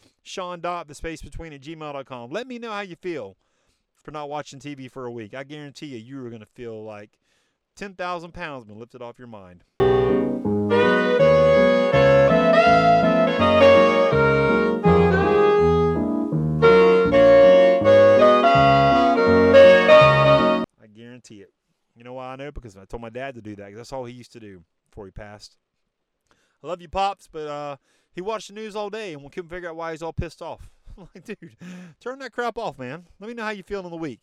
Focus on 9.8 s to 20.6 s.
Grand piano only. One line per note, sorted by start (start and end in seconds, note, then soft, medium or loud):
9.80 10.02 B1 medium
10.08 10.33 G3 soft
10.08 10.33 B3 soft
10.08 10.33 C#4 soft
10.08 10.33 D#4 medium
10.45 10.76 G#2 medium
10.45 10.76 G#3 medium
10.82 11.07 F#3 soft
10.82 11.07 G#3 soft
10.82 11.07 B3 soft
11.19 11.50 D#2 medium
11.56 11.80 F#3 soft
11.56 11.81 G#3 soft
11.56 11.81 B3 soft
11.93 12.24 C#2 medium
12.30 12.54 F3 soft
12.30 12.54 A3 soft
12.30 12.54 B3 soft
12.30 12.55 C#4 soft
12.66 12.97 A1 medium
13.02 13.27 F3 soft
13.02 13.27 A3 soft
13.02 13.28 B3 soft
13.02 13.28 C#4 soft
13.38 13.70 F#2 medium
13.38 13.70 A#3 medium
13.75 14.00 F#3 soft
13.75 14.00 G#3 soft
13.75 14.00 A#3 soft
13.75 14.00 D#4 soft
14.12 14.44 C#2 medium
14.49 14.74 F#3 soft
14.49 14.74 G#3 soft
14.49 14.74 A#3 soft
14.49 14.75 D#4 soft
14.85 15.17 F2 medium
14.85 15.17 F3 medium
15.22 15.47 G3 soft
15.22 15.47 G#3 soft
15.22 15.47 D#4 soft
15.22 15.47 F4 soft
15.58 15.90 E2 medium
15.95 16.20 G#3 soft
15.95 16.21 A#3 soft
15.95 16.21 D4 soft
15.95 16.21 E4 medium
16.32 16.64 D#2 medium
16.68 16.94 F#3 soft
16.68 16.94 C#4 soft
16.68 16.94 D#4 soft
16.68 16.95 F4 soft
17.05 17.37 A#1 medium
17.43 17.68 F#3 soft
17.43 17.68 C#4 soft
17.43 17.68 D#4 soft
17.43 17.68 F4 medium
17.81 18.12 G#2 medium
18.16 18.41 G#3 soft
18.16 18.42 B3 soft
18.16 18.42 F#4 soft
18.55 18.85 C#2 medium
18.91 19.15 B3 soft
18.91 19.16 C#4 soft
18.91 19.16 F4 medium
19.26 19.59 F#2 medium
19.26 19.58 A#3 medium
19.63 19.88 F#3 soft
19.63 19.89 A#3 soft
19.63 19.89 D#4 medium
20.01 20.32 C#2 medium
20.01 20.32 C#3 medium
20.39 20.63 F#3 soft
20.39 20.63 A#3 soft
20.39 20.63 D#4 medium